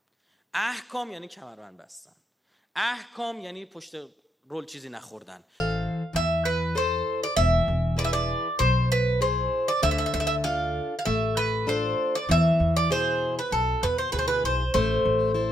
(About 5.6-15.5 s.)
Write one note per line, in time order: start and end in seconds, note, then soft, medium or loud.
5.60 5.87 A1 medium
5.60 6.02 E3 soft
5.60 6.02 A4 soft
5.60 6.02 C5 medium
5.60 6.16 F5 loud
6.13 7.00 E2 medium
6.13 6.74 E3 medium
6.13 6.47 E5 loud
6.45 6.74 B4 medium
6.75 7.25 E4 medium
6.75 7.25 A4 soft
6.75 7.25 C5 medium
6.75 7.20 C5 medium
7.23 7.36 D5 medium
7.36 7.59 E1 loud
7.36 7.97 E3 medium
7.36 7.94 E5 medium
7.68 8.32 E1 medium
7.97 8.47 E4 soft
7.97 8.47 G#4 soft
7.97 8.47 B4 medium
7.97 8.04 D5 medium
8.04 8.12 E5 medium
8.13 8.62 D5 loud
8.59 9.46 B1 medium
8.59 9.20 B2 medium
8.59 8.88 C5 medium
8.92 9.20 B4 loud
9.21 9.70 E4 soft
9.21 9.70 G#4 soft
9.21 9.69 C5 medium
9.68 9.83 D5 medium
9.83 10.04 D2 loud
9.83 10.42 D3 medium
9.83 9.90 E5 loud
9.91 9.97 E5 medium
9.98 10.05 E5 medium
10.06 10.13 E5 medium
10.14 10.78 D2 medium
10.14 10.19 E5 medium
10.20 10.26 E5 medium
10.27 10.34 E5 medium
10.44 10.93 D4 soft
10.44 10.94 F4 medium
10.44 10.94 A4 soft
10.44 10.95 F5 loud
10.99 11.05 F5 medium
11.05 11.92 A1 loud
11.05 11.66 A3 medium
11.05 11.37 E5 medium
11.37 11.65 B4 medium
11.67 12.16 D4 soft
11.67 12.17 F4 soft
11.67 12.17 A4 medium
11.67 12.16 C5 medium
12.15 12.29 D5 medium
12.29 12.51 E2 loud
12.29 12.88 E3 medium
12.29 12.73 E5 medium
12.60 13.24 E2 medium
12.76 12.90 D5 medium
12.90 13.39 B2 medium
12.90 13.39 E4 soft
12.90 13.40 G#4 medium
12.90 13.34 C5 medium
13.39 13.52 B4 medium
13.51 13.73 B1 medium
13.51 14.11 B2 medium
13.51 13.84 A4 medium
13.83 14.10 E2 medium
13.83 13.98 B4 medium
13.98 14.12 C5 medium
14.12 14.41 D2 medium
14.12 14.62 B2 soft
14.12 14.63 E4 medium
14.12 14.63 G#4 soft
14.12 14.18 B4 medium
14.19 14.26 C5 medium
14.28 14.43 B4 medium
14.44 14.72 B1 medium
14.44 14.73 C5 medium
14.74 14.96 A1 loud
14.74 15.34 A3 medium
14.74 15.51 C5 medium
15.05 15.51 A1 medium
15.34 15.51 E4 soft
15.34 15.51 A4 soft
15.34 15.51 C5 medium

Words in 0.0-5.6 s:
احکام یعنی کمربند بستن. احکام یعنی پشت رول چیزی نخوردن.